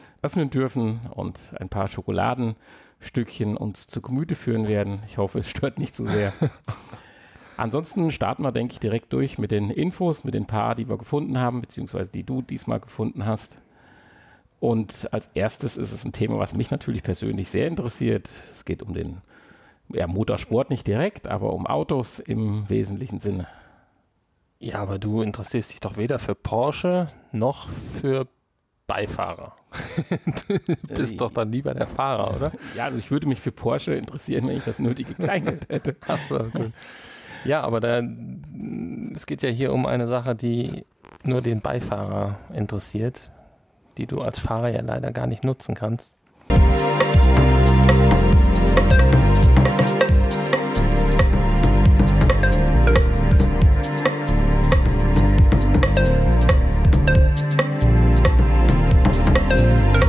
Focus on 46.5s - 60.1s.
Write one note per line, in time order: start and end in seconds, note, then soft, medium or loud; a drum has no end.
46.50 57.15 G3 medium
46.50 57.16 C4 medium
46.50 57.15 F4 medium
46.50 57.16 A#4 medium
46.50 50.10 F5 medium
46.56 46.69 F1 loud
46.56 60.08 D3 medium
46.56 kick loud
46.78 shaker medium
47.00 cross-stick loud
47.14 kick loud
47.22 48.10 C2 medium
47.22 shaker medium
47.37 low bongo medium
47.67 shaker medium
47.89 cross-stick loud
48.10 48.98 F1 medium
48.10 low bongo medium
48.10 shaker medium
48.33 kick loud
48.55 shaker medium
48.69 shaker soft
48.77 cross-stick loud
48.90 49.14 C5 medium
48.90 kick loud
48.90 shaker soft
48.99 49.20 C2 medium
48.99 cross-stick medium
48.99 shaker medium
49.13 low bongo medium
49.21 49.44 G1 medium
49.35 shaker soft
49.43 49.65 C2 medium
49.43 kick loud
49.43 shaker medium
49.57 low bongo medium
49.65 cross-stick medium
49.79 cross-stick medium
49.79 low bongo soft
49.87 shaker medium
50.01 50.09 C5 medium
50.01 cross-stick medium
50.09 50.22 G1 medium
50.09 kick loud
50.31 shaker medium
50.45 shaker soft
50.53 cross-stick loud
50.75 51.63 D1 medium
50.75 shaker medium
51.11 shaker soft
51.19 kick loud
51.19 cross-stick loud
51.19 shaker medium
51.33 low bongo soft
51.63 52.51 G1 medium
51.63 low bongo medium
51.63 shaker medium
51.86 kick loud
51.99 low bongo medium
52.08 shaker medium
52.21 kick medium
52.21 low bongo medium
52.21 shaker soft
52.30 cross-stick loud
52.43 52.66 C5 medium
52.43 shaker soft
52.52 52.73 D1 medium
52.52 shaker medium
52.74 52.97 A#1 medium
52.87 53.18 A#4 medium
52.87 shaker soft
52.96 53.61 D1 medium
52.96 kick loud
52.96 cross-stick loud
52.96 shaker medium
53.31 kick loud
53.40 low bongo medium
53.40 shaker medium
53.62 53.75 G1 loud
53.62 kick loud
53.84 shaker medium
53.98 shaker soft
54.05 cross-stick loud
54.28 55.15 D1 medium
54.28 shaker medium
54.64 shaker soft
54.72 kick loud
54.72 cross-stick loud
54.72 shaker medium
54.86 low bongo soft
55.16 56.04 G1 medium
55.16 low bongo medium
55.16 shaker medium
55.38 kick loud
55.52 low bongo medium
55.61 shaker medium
55.74 kick medium
55.74 low bongo medium
55.74 shaker soft
55.83 cross-stick loud
55.96 56.20 C5 medium
55.96 shaker soft
56.05 56.26 D1 medium
56.05 shaker medium
56.27 56.50 A#1 medium
56.41 shaker soft
56.49 57.14 D1 medium
56.49 kick loud
56.49 cross-stick loud
56.49 shaker medium
56.85 kick loud
56.93 low bongo soft
56.93 shaker medium
57.07 57.21 C5 medium
57.15 57.28 D#1 medium
57.15 60.08 A5 medium
57.15 kick loud
57.37 60.08 G3 medium
57.37 shaker medium
57.51 60.08 C4 medium
57.51 shaker soft
57.59 cross-stick loud
57.79 58.69 A#1 medium
57.79 60.08 F4 medium
57.79 shaker medium
58.04 60.08 A#4 medium
58.17 shaker soft
58.25 kick loud
58.25 cross-stick loud
58.25 shaker medium
58.39 low bongo soft
58.69 59.57 D#1 medium
58.69 low bongo soft
58.69 shaker medium
58.91 kick loud
59.05 low bongo medium
59.13 shaker medium
59.27 kick medium
59.27 low bongo medium
59.27 shaker soft
59.35 cross-stick loud
59.50 59.73 C5 medium
59.50 shaker soft
59.58 59.79 A#1 medium
59.58 shaker medium
59.80 60.03 G1 medium
59.94 60.08 A#4 medium
59.94 shaker soft
60.02 60.08 A#1 medium
60.02 kick loud
60.02 cross-stick loud
60.02 shaker medium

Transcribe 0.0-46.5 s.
öffnen dürfen und ein paar Schokoladenstückchen uns zu Gemüte führen werden. Ich hoffe, es stört nicht zu sehr. Ansonsten starten wir, denke ich, direkt durch mit den Infos, mit den paar, die wir gefunden haben, beziehungsweise die du diesmal gefunden hast. Und als erstes ist es ein Thema, was mich natürlich persönlich sehr interessiert. Es geht um den ja, Motorsport nicht direkt, aber um Autos im wesentlichen Sinne. Ja, aber du interessierst dich doch weder für Porsche noch für Beifahrer. du bist äh, doch dann lieber der Fahrer, oder? Ja, also ich würde mich für Porsche interessieren, wenn ich das nötige Kleingeld hätte. Achso, gut. Ja, aber da, es geht ja hier um eine Sache, die nur den Beifahrer interessiert die du als Fahrer ja leider gar nicht nutzen kannst.